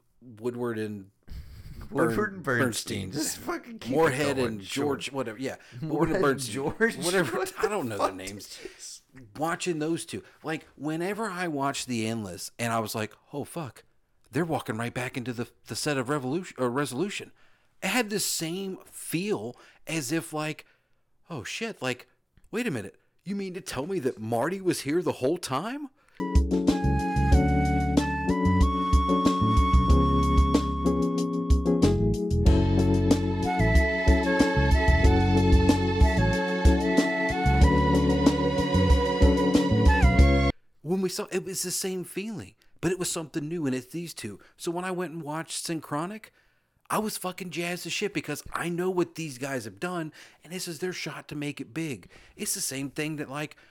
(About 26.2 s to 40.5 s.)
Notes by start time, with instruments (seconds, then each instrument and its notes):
Already playing: reed electric piano F#3 C#4 E4 G#4 A4, flute B5
26.35 kick, closed hi-hat
26.51 reed electric piano F#3 C#4 E4 A4, snare, closed hi-hat
26.67 flute G#5, muted fingered electric bass stroke, snare, closed hi-hat
26.84 fingered electric bass C#2, closed hi-hat
26.99 closed hi-hat
27.16 fingered electric bass C#2, closed hi-hat
27.31 fingered electric bass D2, reed electric piano F#3 C#4 D4 A4, flute F#5, kick, closed hi-hat
27.48 closed hi-hat
27.65 closed hi-hat
27.80 closed hi-hat
27.97 flute A5, snare, closed hi-hat
28.28 reed electric piano F#3 C#4 D4 A4, flute B5, muted fingered electric bass stroke, closed hi-hat
28.45 fingered electric bass F#2, closed hi-hat
28.60 flute C#6, kick, closed hi-hat
28.93 kick, closed hi-hat
29.09 reed electric piano F#3 C#4 D4 A4, closed hi-hat
29.25 muted fingered electric bass stroke, snare, closed hi-hat
29.41 fingered electric bass A2
29.57 kick, closed hi-hat
29.73 fingered electric bass B1, kick, closed hi-hat
29.88 fingered electric bass C#2, reed electric piano F3 B3 C#4 G#4, kick, closed hi-hat
30.23 closed hi-hat
30.37 kick, closed hi-hat
30.54 snare, closed hi-hat
30.85 reed electric piano F3 B3 C#4 G#4, closed hi-hat
31.02 closed hi-hat
31.18 closed hi-hat
31.33 closed hi-hat
31.50 kick, closed hi-hat
31.65 reed electric piano F3 B3 C#4 G#4, closed hi-hat
31.82 fingered electric bass F#1, reed electric piano F#3 A3 E4 G#4, snare, closed hi-hat
31.99 fingered electric bass A1
32.14 closed hi-hat
32.31 fingered electric bass E1, closed hi-hat
32.45 fingered electric bass F#1, reed electric piano F#3 C#4 E4 A4, string section F#3 E4 A4, violin section A4 A5, kick, crash
32.78 reed electric piano F#3 C#4 E4 A4, closed hi-hat
32.94 closed hi-hat
33.11 snare, closed hi-hat
33.42 flute F#5, muted fingered electric bass stroke, closed hi-hat
33.59 fingered electric bass A1, flute E5, closed hi-hat
33.75 kick, closed hi-hat
34.07 reed electric piano F#3 C#4 E4 A4, kick, closed hi-hat
34.23 flute C#5, closed hi-hat
34.39 muted fingered electric bass stroke, snare, closed hi-hat
34.57 fingered electric bass C#2
34.71 flute E5, kick, closed hi-hat
34.88 fingered electric bass E1, kick, closed hi-hat
35.03 fingered electric bass F#1, reed electric piano F#3 C#4 E4 A4, string section F#4, flute F#5, kick, closed hi-hat
35.20 closed hi-hat
35.35 reed electric piano F#3 C#4 E4 A4, closed hi-hat
35.52 kick, closed hi-hat
35.69 snare, closed hi-hat
36.00 flute E5, muted fingered electric bass stroke, kick, open hi-hat
36.17 fingered electric bass A1, flute C#5, closed hi-hat
36.33 closed hi-hat
36.48 closed hi-hat
36.65 reed electric piano F#3 C#4 E4 A4, kick, snare, closed hi-hat
36.80 flute E5, closed hi-hat
36.97 snare, closed hi-hat
37.29 flute F#5, muted fingered electric bass stroke, closed hi-hat
37.46 fingered electric bass C#2, closed hi-hat
37.61 fingered electric bass D2, string section D3 C#5, reed electric piano F#3 C#4 D4 A4, violin section B4 B5, flute B5, kick, closed hi-hat
37.78 closed hi-hat
37.93 reed electric piano F#3 C#4 D4 A4, closed hi-hat
38.10 closed hi-hat
38.26 snare, closed hi-hat
38.58 muted fingered electric bass stroke, closed hi-hat
38.74 fingered electric bass F#2, closed hi-hat
38.90 kick, closed hi-hat
39.05 closed hi-hat
39.21 reed electric piano F#3 C#4 D4 A4, kick, closed hi-hat
39.37 closed hi-hat
39.54 muted fingered electric bass stroke, snare, closed hi-hat
39.71 fingered electric bass A2
39.85 flute A5, kick, closed hi-hat
40.02 fingered electric bass B1, flute F5, kick, closed hi-hat
40.18 fingered electric bass C#2, string section C#3 B3 F4, reed electric piano G#3 C#4 F4 B4, violin section C#5 C#6, kick, closed hi-hat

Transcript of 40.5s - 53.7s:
when we saw it was the same feeling but it was something new and it's these two so when i went and watched synchronic i was fucking jazzed as shit because i know what these guys have done and this is their shot to make it big it's the same thing that like